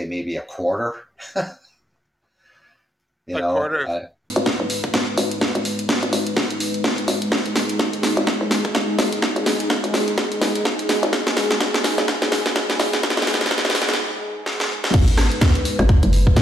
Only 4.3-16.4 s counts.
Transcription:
Already playing: G#3 D#4 B4
4.36 G#1, closed hi-hat
4.46 kick, snare, closed hi-hat
4.60 F#1
4.70 open hi-hat
4.84 kick, closed hi-hat
4.94 G#1, kick, snare, closed hi-hat
5.18 G#1, open hi-hat
5.31 closed hi-hat
5.41 kick, snare, closed hi-hat
5.55 G#1, closed hi-hat
5.65 open hi-hat
5.79 closed hi-hat
5.89 kick, snare, closed hi-hat
6.03 G#1, closed hi-hat
6.13 G#1, open hi-hat
6.27 closed hi-hat
6.37 kick, snare, closed hi-hat
6.50 closed hi-hat
6.60 open hi-hat
6.74 closed hi-hat
6.84 G#1, kick, snare, closed hi-hat
6.98 closed hi-hat
7.08 G#1, open hi-hat
7.22 closed hi-hat
7.32 G#1 G#4, kick, snare, closed hi-hat
7.46 closed hi-hat
7.56 snare, open hi-hat
7.69 closed hi-hat
7.79 kick, snare, closed hi-hat
7.93 closed hi-hat
8.03 snare, open hi-hat
8.17 G#1, closed hi-hat
8.27 kick, snare, closed hi-hat
8.41 F#1
8.51 snare, open hi-hat
8.65 kick, closed hi-hat
8.75 G#1, kick, snare, closed hi-hat
8.99 G#1, snare, open hi-hat
9.12 closed hi-hat
9.22 kick, snare, closed hi-hat
9.36 G#1, closed hi-hat
9.46 snare, open hi-hat
9.60 closed hi-hat
9.70 kick, snare, closed hi-hat
9.84 G#1, closed hi-hat
9.94 G#1, snare, open hi-hat
10.08 closed hi-hat
10.18 kick, snare, closed hi-hat
10.32 closed hi-hat
10.41 F#1, snare, open hi-hat
10.55 closed hi-hat
10.65 kick, snare, closed hi-hat
10.79 closed hi-hat
10.89 snare, open hi-hat
11.03 G#1, closed hi-hat
11.13 G#1, kick, snare, closed hi-hat
11.27 snare, closed hi-hat
11.37 snare, open hi-hat
11.51 snare, closed hi-hat
11.61 kick, snare, closed hi-hat
11.74 snare, closed hi-hat
11.84 snare, open hi-hat
11.98 G#1, snare, closed hi-hat
12.08 kick, snare, closed hi-hat
12.22 F#1, snare
12.32 snare, open hi-hat
12.46 kick, snare, closed hi-hat
12.56 G#1, kick, snare, closed hi-hat
12.70 snare
12.80 G#1, snare, open hi-hat
12.93 snare, closed hi-hat
13.03 kick, snare, closed hi-hat
13.10 snare
13.17 G#1, snare, closed hi-hat
13.22 snare
13.27 snare, open hi-hat
13.34 snare
13.41 snare, closed hi-hat
13.46 snare
13.51 kick, snare, closed hi-hat
13.58 snare
13.65 G#1, snare, closed hi-hat
13.70 snare
13.75 snare, open hi-hat
13.82 snare
13.89 snare, closed hi-hat
13.94 snare
14.46 snare
14.60 snare
14.84 snare
14.94 G#1 G#3 D#4 B4, kick, closed hi-hat, crash
15.08 closed hi-hat
15.17 cross-stick, snare, open hi-hat
15.32 closed hi-hat
15.41 kick, snare, closed hi-hat
15.55 closed hi-hat
15.65 open hi-hat
15.79 G#1, cross-stick, closed hi-hat
15.89 kick, closed hi-hat
16.03 F#1, closed hi-hat
16.13 open hi-hat
16.27 kick
16.36 G#1, kick, snare, closed hi-hat

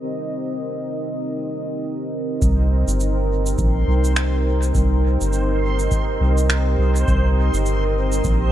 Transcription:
Already playing: C4 D#4 G4 A#4 D#5
2.42 C2 C4 C5, kick, shaker
2.50 D#4
2.77 G4
2.88 G1, shaker
3.00 shaker
3.26 D#5
3.46 shaker
3.58 A#1, kick, shaker
3.88 C2
4.04 shaker
4.16 finger snap, shaker
4.62 shaker
4.75 C2, kick, shaker
5.21 G1, shaker
5.33 shaker
5.79 shaker
5.91 kick, shaker
6.21 C2
6.38 shaker
6.50 finger snap, shaker
6.79 C2
6.96 shaker
7.08 C2, kick, shaker
7.54 G1, shaker
7.66 shaker
8.12 shaker
8.24 A#1, kick, shaker

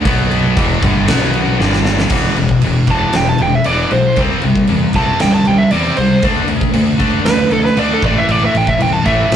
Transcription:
0.05 B1 B2 F#3 B3, kick, crash
0.31 crash
0.56 E1 E2 B2 E3, kick, crash
0.82 G1 G2 D3 G3, kick, crash
1.07 B1 B2 F#3 B3, snare, crash
1.34 crash
1.60 G1 G2 D3 G3, snare
1.73 snare
1.85 snare
1.99 snare
2.10 E1 E2 B2 E3, kick, crash
2.36 E1 E2 B2, crash
2.49 kick
2.61 E1 E2 B2, crash
2.87 E1 E2 B2 E3, kick, crash
2.91 A5
3.13 E1 E2 B2, snare, crash
3.17 G5
3.29 A5
3.38 E1 E2 B2, crash
3.42 G5
3.55 E5
3.64 E1 E2 B2 E3 D5, crash
3.91 B1 E2 B2 C5, crash
4.16 C2 C3 G3 C4, kick, crash
4.41 C2 C3 G3, crash
4.55 kick
4.67 E2 C3 G3, crash
4.93 C2 C3 G3 A5, kick, crash
4.97 C4
5.19 C2 C3 G3 G5, snare, crash
5.34 A5
5.45 C2 C3 G3 G5, crash
5.58 E5
5.71 E2 C3 G3 D5, crash
5.75 C4
5.97 C#2 C3 G3 C5, crash
6.22 D2 D3 A3 D4, kick, crash
6.47 D2 D3 A3, crash
6.61 kick
6.73 D2 D3 A3, crash
6.98 D2 D3 A3 D4, kick, crash
7.23 D2 D3 A3 B4, snare, crash
7.49 D2 D3 A3 A4, crash
7.65 B4, snare
7.77 D2 D3 A3 D4 D5, crash
7.94 A4
8.02 A1 A2 E3 A3 D5, kick, crash
8.18 E5
8.27 A1 A2 E3 A3 D5, crash
8.45 E5
8.55 A1 A2 E3 G5, crash
8.67 E5, kick
8.79 C2 A2 E3 G5, crash
8.93 A5
9.05 A1 A2 E3 A3 E5, kick, crash
9.29 A1 A2 E3, crash

